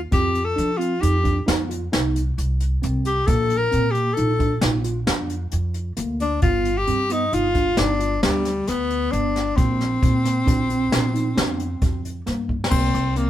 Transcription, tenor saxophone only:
0, 0, Header, 1, 2, 480
1, 0, Start_track
1, 0, Tempo, 449775
1, 127, Time_signature, 7, 2, 24, 8
1, 14187, End_track
2, 0, Start_track
2, 0, Title_t, "Tenor saxophone"
2, 0, Program_c, 0, 66
2, 136, Note_on_c, 0, 67, 83
2, 477, Note_on_c, 0, 69, 93
2, 493, Note_off_c, 0, 67, 0
2, 824, Note_on_c, 0, 65, 80
2, 840, Note_off_c, 0, 69, 0
2, 1079, Note_on_c, 0, 67, 80
2, 1095, Note_off_c, 0, 65, 0
2, 1567, Note_off_c, 0, 67, 0
2, 3266, Note_on_c, 0, 67, 86
2, 3486, Note_on_c, 0, 69, 100
2, 3502, Note_off_c, 0, 67, 0
2, 3811, Note_on_c, 0, 70, 92
2, 3827, Note_off_c, 0, 69, 0
2, 4172, Note_on_c, 0, 67, 81
2, 4188, Note_off_c, 0, 70, 0
2, 4413, Note_on_c, 0, 69, 85
2, 4429, Note_off_c, 0, 67, 0
2, 4917, Note_off_c, 0, 69, 0
2, 6628, Note_on_c, 0, 62, 94
2, 6848, Note_off_c, 0, 62, 0
2, 6855, Note_on_c, 0, 65, 98
2, 7229, Note_on_c, 0, 67, 105
2, 7245, Note_off_c, 0, 65, 0
2, 7600, Note_on_c, 0, 63, 91
2, 7616, Note_off_c, 0, 67, 0
2, 7828, Note_on_c, 0, 65, 106
2, 7844, Note_off_c, 0, 63, 0
2, 8301, Note_on_c, 0, 62, 101
2, 8317, Note_off_c, 0, 65, 0
2, 8779, Note_off_c, 0, 62, 0
2, 8785, Note_on_c, 0, 55, 92
2, 9269, Note_on_c, 0, 59, 90
2, 9285, Note_off_c, 0, 55, 0
2, 9730, Note_on_c, 0, 62, 95
2, 9746, Note_off_c, 0, 59, 0
2, 10207, Note_on_c, 0, 60, 97
2, 10223, Note_off_c, 0, 62, 0
2, 13086, Note_off_c, 0, 60, 0
2, 13557, Note_on_c, 0, 60, 83
2, 14058, Note_on_c, 0, 58, 77
2, 14074, Note_off_c, 0, 60, 0
2, 14187, Note_off_c, 0, 58, 0
2, 14187, End_track
0, 0, End_of_file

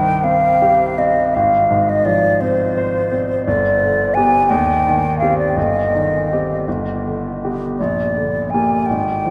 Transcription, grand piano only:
0, 0, Header, 1, 2, 480
1, 0, Start_track
1, 0, Key_signature, -3, "minor"
1, 0, Tempo, 728155
1, 880, Time_signature, 6, 3, 24, 8
1, 1353, Tempo, 697674
1, 3273, Tempo, 735294
1, 5193, Tempo, 715990
1, 6210, End_track
2, 0, Start_track
2, 0, Title_t, "Grand piano"
2, 0, Program_c, 0, 0
2, 0, Control_c, 0, 64, 127
2, 0, Note_on_c, 0, 36, 51
2, 0, Note_on_c, 0, 43, 40
2, 0, Note_on_c, 0, 51, 37
2, 157, Note_on_c, 0, 60, 39
2, 298, Note_off_c, 0, 51, 0
2, 409, Note_on_c, 0, 67, 43
2, 546, Note_off_c, 0, 60, 0
2, 646, Note_on_c, 0, 60, 41
2, 790, Note_off_c, 0, 67, 0
2, 858, Note_off_c, 0, 36, 0
2, 883, Note_off_c, 0, 60, 0
2, 890, Control_c, 0, 64, 0
2, 892, Note_off_c, 0, 43, 0
2, 897, Note_on_c, 0, 32, 47
2, 996, Control_c, 0, 64, 127
2, 1125, Note_on_c, 0, 44, 41
2, 1358, Note_on_c, 0, 53, 40
2, 1503, Note_off_c, 0, 44, 0
2, 1600, Note_on_c, 0, 60, 43
2, 1746, Note_off_c, 0, 53, 0
2, 1849, Note_on_c, 0, 72, 42
2, 1986, Note_off_c, 0, 60, 0
2, 2086, Note_on_c, 0, 60, 44
2, 2228, Note_off_c, 0, 72, 0
2, 2300, Note_off_c, 0, 32, 0
2, 2321, Note_off_c, 0, 60, 0
2, 2331, Control_c, 0, 64, 0
2, 2332, Note_on_c, 0, 31, 54
2, 2434, Control_c, 0, 64, 127
2, 2573, Note_on_c, 0, 50, 45
2, 2807, Note_on_c, 0, 59, 41
2, 2812, Note_on_c, 0, 67, 43
2, 2946, Note_off_c, 0, 50, 0
2, 3016, Note_off_c, 0, 59, 0
2, 3018, Note_off_c, 0, 31, 0
2, 3018, Note_off_c, 0, 67, 0
2, 3040, Note_on_c, 0, 39, 54
2, 3044, Control_c, 0, 64, 0
2, 3162, Control_c, 0, 64, 127
2, 3290, Note_on_c, 0, 51, 40
2, 3521, Note_on_c, 0, 67, 41
2, 3522, Note_on_c, 0, 60, 36
2, 3655, Note_off_c, 0, 51, 0
2, 3725, Note_off_c, 0, 39, 0
2, 3728, Note_off_c, 0, 60, 0
2, 3728, Note_off_c, 0, 67, 0
2, 3746, Note_on_c, 0, 31, 50
2, 3755, Control_c, 0, 64, 0
2, 3877, Control_c, 0, 64, 127
2, 3994, Note_on_c, 0, 51, 38
2, 4241, Note_on_c, 0, 60, 34
2, 4244, Note_on_c, 0, 67, 36
2, 4372, Note_off_c, 0, 51, 0
2, 4444, Note_off_c, 0, 31, 0
2, 4449, Note_off_c, 0, 60, 0
2, 4451, Note_off_c, 0, 67, 0
2, 4474, Note_on_c, 0, 31, 43
2, 4475, Control_c, 0, 64, 0
2, 4574, Control_c, 0, 64, 127
2, 4727, Note_on_c, 0, 50, 32
2, 4973, Note_on_c, 0, 59, 29
2, 4973, Note_on_c, 0, 67, 32
2, 5107, Note_off_c, 0, 50, 0
2, 5176, Note_off_c, 0, 31, 0
2, 5179, Note_off_c, 0, 59, 0
2, 5179, Note_off_c, 0, 67, 0
2, 5203, Control_c, 0, 64, 0
2, 5207, Note_on_c, 0, 34, 42
2, 5318, Control_c, 0, 64, 127
2, 5450, Note_on_c, 0, 50, 33
2, 5700, Note_on_c, 0, 58, 31
2, 5701, Note_on_c, 0, 67, 31
2, 5829, Note_off_c, 0, 50, 0
2, 5903, Note_off_c, 0, 34, 0
2, 5906, Note_off_c, 0, 58, 0
2, 5906, Note_off_c, 0, 67, 0
2, 5930, Control_c, 0, 64, 0
2, 5940, Note_on_c, 0, 32, 41
2, 6044, Control_c, 0, 64, 127
2, 6178, Note_on_c, 0, 53, 33
2, 6210, Note_off_c, 0, 32, 0
2, 6210, Note_off_c, 0, 53, 0
2, 6210, End_track
0, 0, End_of_file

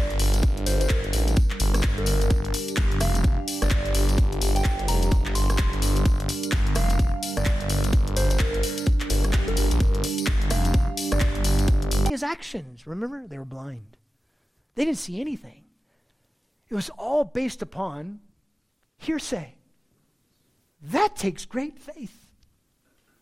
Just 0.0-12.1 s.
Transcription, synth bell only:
0, 0, Header, 1, 2, 480
1, 0, Start_track
1, 0, Key_signature, -2, "minor"
1, 0, Tempo, 468750
1, 439, Time_signature, 4, 2, 24, 8
1, 12389, End_track
2, 0, Start_track
2, 0, Title_t, "Synth bell"
2, 0, Program_c, 0, 98
2, 680, Note_on_c, 0, 72, 91
2, 774, Note_off_c, 0, 72, 0
2, 827, Note_on_c, 0, 72, 82
2, 886, Note_off_c, 0, 72, 0
2, 920, Note_on_c, 0, 70, 91
2, 1070, Note_off_c, 0, 70, 0
2, 2027, Note_on_c, 0, 70, 94
2, 2688, Note_off_c, 0, 70, 0
2, 3080, Note_on_c, 0, 77, 96
2, 3560, Note_off_c, 0, 77, 0
2, 3708, Note_on_c, 0, 74, 87
2, 3767, Note_off_c, 0, 74, 0
2, 4666, Note_on_c, 0, 79, 96
2, 4726, Note_off_c, 0, 79, 0
2, 5001, Note_on_c, 0, 82, 95
2, 5151, Note_off_c, 0, 82, 0
2, 5478, Note_on_c, 0, 84, 94
2, 6162, Note_off_c, 0, 84, 0
2, 6920, Note_on_c, 0, 77, 97
2, 7400, Note_off_c, 0, 77, 0
2, 7547, Note_on_c, 0, 74, 89
2, 7606, Note_off_c, 0, 74, 0
2, 8360, Note_on_c, 0, 72, 90
2, 8454, Note_off_c, 0, 72, 0
2, 8507, Note_on_c, 0, 72, 81
2, 8566, Note_off_c, 0, 72, 0
2, 8599, Note_on_c, 0, 70, 97
2, 8750, Note_off_c, 0, 70, 0
2, 9705, Note_on_c, 0, 70, 93
2, 10367, Note_off_c, 0, 70, 0
2, 10760, Note_on_c, 0, 77, 94
2, 11240, Note_off_c, 0, 77, 0
2, 11387, Note_on_c, 0, 74, 93
2, 11447, Note_off_c, 0, 74, 0
2, 11479, Note_on_c, 0, 74, 75
2, 11573, Note_off_c, 0, 74, 0
2, 12348, Note_on_c, 0, 79, 98
2, 12389, Note_off_c, 0, 79, 0
2, 12389, End_track
0, 0, End_of_file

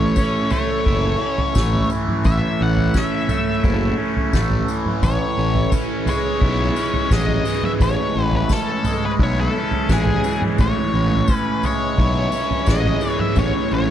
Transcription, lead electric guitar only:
0, 0, Header, 1, 2, 480
1, 0, Start_track
1, 0, Tempo, 694444
1, 1558, Time_signature, 4, 2, 24, 8
1, 9610, End_track
2, 0, Start_track
2, 0, Title_t, "Lead electric guitar"
2, 0, Program_c, 0, 29
2, 0, Note_on_c, 0, 73, 83
2, 351, Note_off_c, 0, 73, 0
2, 359, Note_on_c, 0, 73, 74
2, 1291, Note_off_c, 0, 73, 0
2, 1562, Note_on_c, 0, 76, 88
2, 1807, Note_off_c, 0, 76, 0
2, 1812, Note_on_c, 0, 78, 82
2, 2052, Note_off_c, 0, 78, 0
2, 2056, Note_on_c, 0, 76, 74
2, 2499, Note_off_c, 0, 76, 0
2, 3481, Note_on_c, 0, 73, 101
2, 3932, Note_off_c, 0, 73, 0
2, 4211, Note_on_c, 0, 73, 84
2, 4926, Note_off_c, 0, 73, 0
2, 4929, Note_on_c, 0, 75, 87
2, 5285, Note_off_c, 0, 75, 0
2, 5288, Note_on_c, 0, 76, 78
2, 5323, Note_off_c, 0, 76, 0
2, 5406, Note_on_c, 0, 73, 93
2, 5697, Note_off_c, 0, 73, 0
2, 5697, Note_on_c, 0, 71, 93
2, 5773, Note_off_c, 0, 71, 0
2, 5776, Note_on_c, 0, 71, 74
2, 5893, Note_off_c, 0, 71, 0
2, 5893, Note_on_c, 0, 69, 79
2, 6246, Note_off_c, 0, 69, 0
2, 6256, Note_on_c, 0, 71, 78
2, 6291, Note_off_c, 0, 71, 0
2, 6380, Note_on_c, 0, 73, 80
2, 6493, Note_off_c, 0, 73, 0
2, 6498, Note_on_c, 0, 69, 89
2, 6859, Note_off_c, 0, 69, 0
2, 6863, Note_on_c, 0, 68, 74
2, 7187, Note_off_c, 0, 68, 0
2, 7334, Note_on_c, 0, 73, 94
2, 7846, Note_off_c, 0, 73, 0
2, 7846, Note_on_c, 0, 71, 94
2, 8052, Note_off_c, 0, 71, 0
2, 8060, Note_on_c, 0, 73, 80
2, 8766, Note_off_c, 0, 73, 0
2, 8769, Note_on_c, 0, 75, 76
2, 9124, Note_off_c, 0, 75, 0
2, 9126, Note_on_c, 0, 76, 79
2, 9235, Note_off_c, 0, 76, 0
2, 9256, Note_on_c, 0, 73, 90
2, 9473, Note_off_c, 0, 73, 0
2, 9497, Note_on_c, 0, 73, 79
2, 9610, Note_off_c, 0, 73, 0
2, 9610, End_track
0, 0, End_of_file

